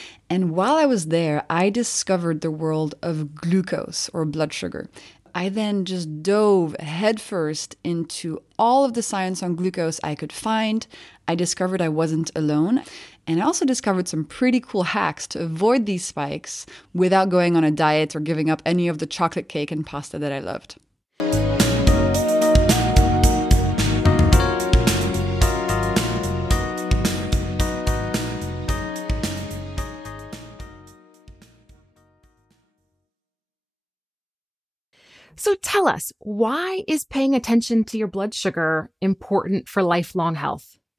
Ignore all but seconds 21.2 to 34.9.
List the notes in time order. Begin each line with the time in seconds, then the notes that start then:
Already playing: F#3 C#4 D#4 G#4 B4 C#5 D#5 F5
21.32 G#1, closed hi-hat
21.60 A#1 C#5, snare, closed hi-hat, tambourine
21.86 F#1 A#3 D#4 F#4 A#4 D#5, kick, closed hi-hat
22.14 D#5, closed hi-hat
22.28 closed hi-hat
22.41 A#3 D#4 F#4 A#4 D#5, closed hi-hat
22.55 F#1, kick
22.69 A#1 F#5, snare, closed hi-hat, tambourine
22.96 F#1, kick, closed hi-hat
23.24 kick, closed hi-hat
23.51 F#1, kick, closed hi-hat
23.78 G#1, snare
24.05 F1 A#3 D#4 F#4 A#4 D#5, mid tom
24.19 floor tom
24.32 F#1 F#3 C#4 F4 F#4 A#4 C5 F5, kick, closed hi-hat
24.40 C#5
24.60 closed hi-hat
24.73 A#1, kick
24.87 F#1, snare, closed hi-hat, tambourine
25.01 closed hi-hat
25.14 F#1, closed hi-hat
25.41 F4 F#4 A#4 D#5, kick, closed hi-hat
25.68 G#1 F4 F#4 A#4 D#5, closed hi-hat
25.83 closed hi-hat
25.96 A#1, snare, closed hi-hat, tambourine
26.23 F1, closed hi-hat
26.50 F#1 B3 D#4 F#4 B4 D#5, kick, closed hi-hat
26.78 closed hi-hat
26.91 G#1, kick
27.05 F#1, snare, closed hi-hat, tambourine
27.32 F#1, kick, closed hi-hat
27.59 D#4 F#4 B4 D#5, kick, closed hi-hat
27.86 G#1 D#4 F#4 B4 D#5, kick, closed hi-hat
28.14 A#1, snare, closed hi-hat, tambourine
28.41 F1, closed hi-hat
28.68 F#1 C#4 D#4 G#4 C#5 D#5, kick, closed hi-hat
28.96 closed hi-hat
29.10 G#1, kick
29.23 F#1, snare, closed hi-hat, tambourine
29.37 closed hi-hat
29.51 F#1, closed hi-hat
29.77 D#4 G#4 C#5 D#5, kick, closed hi-hat
30.05 G#1 D#4 G#4 C#5 D#5, closed hi-hat
30.19 closed hi-hat
30.32 A#1, snare, closed hi-hat, tambourine
30.59 F#1 A#3 D#4 F#4 A#4 D#5, kick, closed hi-hat
30.87 closed hi-hat
31.14 closed hi-hat
31.28 F#1, kick
31.42 A#1, snare, closed hi-hat, tambourine
31.69 F#1 D#4 F#4 A#4, kick, closed hi-hat
31.96 F#1 D#4 F#4 A#4 D#5, closed hi-hat
32.23 D#4 F#4 A#4 D#5, muted fingered electric bass stroke, kick, closed hi-hat
32.37 G#1, closed hi-hat
32.50 A#1 D#4 F#4 A#4, snare, closed hi-hat, tambourine
32.78 F#1, open hi-hat
32.91 F#1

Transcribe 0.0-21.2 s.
And while I was there, I discovered the world of glucose or blood sugar. I then just dove headfirst into all of the science on glucose I could find. I discovered I wasn't alone. And I also discovered some pretty cool hacks to avoid these spikes without going on a diet or giving up any of the chocolate cake and pasta that I loved.